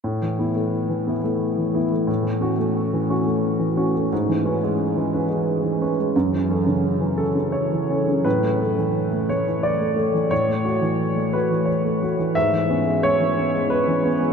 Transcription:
X:1
M:3/4
L:1/16
Q:1/4=88
K:F#m
V:1 name="Grand piano"
z12 | z12 | z12 | z6 A2 c4 |
B6 c2 d4 | c6 B2 c4 | e4 c4 B4 |]
V:2 name="Grand piano"
A,, E, [B,E] A,2 E, [B,E] A,2 E, [B,E] A, | A,, E, [CF] A,2 E, [CF] A,2 E, [CF] A, | G,, E, [CB] G,2 E, [CB] G,2 E, [CB] G, | F,, E, [CA] C,2 E, C C,2 E, [CA] C, |
A,, A, [A,A] E,2 A, [A,A] E,2 A, [A,A] E, | A,, A, [A,F] E,2 A, [A,F] E,2 A, [A,F] E, | G,, E, [B,C] G,2 E, [B,C] G,2 E, [B,C] G, |]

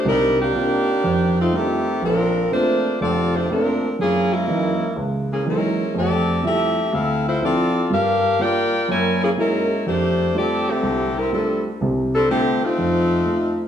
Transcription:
X:1
M:4/4
L:1/8
Q:"Swing" 1/4=123
K:F
V:1 name="Saxophone section"
[G,D_EB] [_E,B,DG]4 [A,CEF] [E,A,CG]2 | [F,CDB]2 [A,DFc]2 [CFAd] [A,DFc] [F,CDB]2 | [_F,B,_D_A] [_A,B,D_F]3 z [F,B,DA] [A,DFB]2 | [CGAd]2 [CGAe]2 [CEAf] [A,EFc] [CFAd]2 |
[DGBf]2 [FBdg]2 [_FB_d_a] [_F,B,_D_A] [_A,DFB]2 | [A,DGc]2 [CGAd] [D,A,CG]2 [G,CEB] [G,CDA] z | z [G,CDA] [D,A,CG] [A,C_EF]4 z |]
V:2 name="Grand piano"
[C,,C,]2 [B,CD_EF] z F,,2 [G,A,DEF] z | B,,,2 [A,B,CD] z F,,,2 [A,B,CD] z | _G,,2 [_F,_G,_A,B,_E] z _D,,2 [F,G,A,B,E] z | [F,,A,]2 [F,G,A,E] z D,,2 [F,CDE] z |
[G,,G,]2 [G,B,F] z [_G,,B,]2 [_A,B,_E_F_G] z | F,,2 [G,A,DF] z C,,2 [G,A,DF] z | [C,,C,]2 [G,A,DF] z F,,2 [A,_EF] z |]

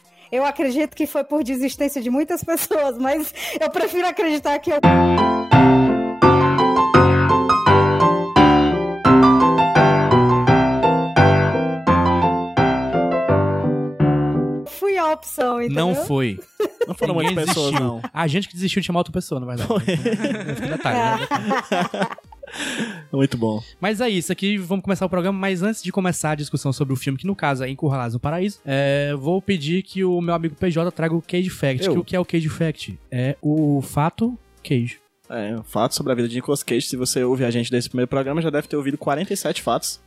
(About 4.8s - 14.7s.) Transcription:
X:1
M:2/4
L:1/16
Q:1/4=85
K:C
V:1 name="Upright piano"
[fa]2 [gb]2 [fa]4 | [ad'] [ac'] [gb] [ac'] [c'_e']2 [ac'] [c'e'] | [gb]2 [ac']2 [gb]4 | [c'e'] [bd'] [ac'] [fa] [eg]2 [gb] [ac'] |
[eg]2 [fa]2 [eg]4 | [ac'] [gb] [fa]2 [eg]2 [df] [ce] | [Bd]8 |]
V:2 name="Upright piano" clef=bass
[F,,F,]2 [A,CF]2 [C,,C,]2 [A,CF]2 | [^F,,,^F,,]2 [^F,CA]2 [F,,,F,,]2 [F,CA]2 | [G,,,G,,]2 [F,DG]2 [D,,D,]2 [F,DG]2 | [C,,C,]2 [E,CG]2 [G,,,G,,]2 [B,,,B,,]2 |
[C,,C,]2 [E,C_B]2 [G,,,G,,]2 [E,CB]2 | [F,,F,]2 [F,CA]2 [C,,C,]2 [F,CA]2 | [G,,,G,,]2 [D,B,G]2 [D,,D,]2 [D,B,G]2 |]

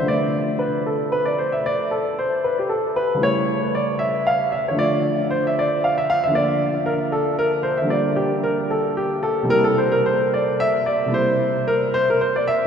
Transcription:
X:1
M:12/8
L:1/16
Q:3/8=76
K:Ddor
V:1 name="Grand piano"
d4 B2 A2 B d c e d2 A2 c2 B G A2 B2 | ^c4 d2 e2 f2 e c d4 =c e d2 f e f e | [K:Cmix] d4 B2 A2 B2 c e d2 G2 B2 A2 G2 A2 | B A c B c2 d2 e2 d2 c4 B2 c B c d e2 |]
V:2 name="Grand piano" clef=bass
[D,F,A,F]24 | [^C,G,A,E]12 [D,F,A,F]12 | [K:Cmix] [D,F,B,F]12 [D,G,B,F]12 | [C,G,B,E]12 [C,G,B,E]12 |]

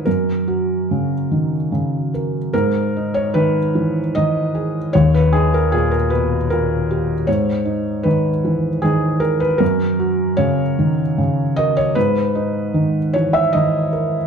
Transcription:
X:1
M:3/4
L:1/16
Q:1/4=76
K:G#m
V:1 name="Felt piano"
A8- A2 z2 | A3 c B4 d4 | c B G A G A B2 A4 | c4 B4 G2 A B |
A4 c6 d c | B6 c e d4 |]
V:2 name="Felt piano" clef=bass
F,,2 F2 C,2 D,2 C,2 A2 | G,,2 D2 D,2 E,2 D,2 G2 | D,,2 D2 A,,2 B,,2 A,,2 =G2 | G,,2 D2 D,2 E,2 D,2 G2 |
F,,2 F2 C,2 D,2 C,2 A2 | G,,2 D2 D,2 E,2 D,2 A2 |]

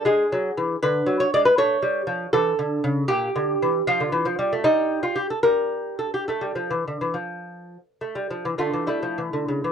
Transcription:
X:1
M:12/8
L:1/16
Q:3/8=77
K:Aphr
V:1 name="Lute"
^G6 =B3 ^c d B c6 A6 | G6 F6 _E3 F G A B4 A G | A16 [A,F]2 [A,E]6 |]
V:2 name="Lute" clef=bass
^G,2 ^F,2 E,2 D,2 F,2 G,2 A,2 =G,2 =F,2 E,2 D,2 ^C,2 | B,,2 D,2 E,2 F, D, E, F, G, A, G,6 G,6 | A, G, F, E, D, E, F,6 A, G, F, E, D, E, G, F, E, D, ^C, E, |]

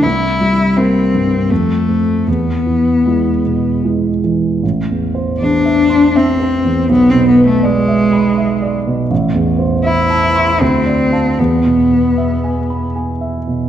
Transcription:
X:1
M:3/4
L:1/16
Q:1/4=78
K:Am
V:1 name="Grand piano"
C,,2 G,2 [_B,C]2 G,,2 F,,2 [A,C]2 | E,,2 E,2 [^G,E]2 B,,2 [G,E]2 E,2 | (3A,,,2 E,,2 c2 (3E,,2 e2 c'2 (3e2 c2 E,,2 | (3B,,,2 B,,2 B2 (3d2 e2 b2 (3e2 d2 B,,2 |
(3A,,,2 E,,2 c2 (3e2 a2 c'2 (3D,,2 d2 [fa]2 | (3E,,2 B,,2 B2 (3e2 ^g2 b2 (3g2 e2 B,,2 |]
V:2 name="Cello"
E4 C4 A,4 | B,8 z4 | z4 D4 C4 | B, C B, A, ^G,6 z2 |
z4 E4 C4 | B,8 z4 |]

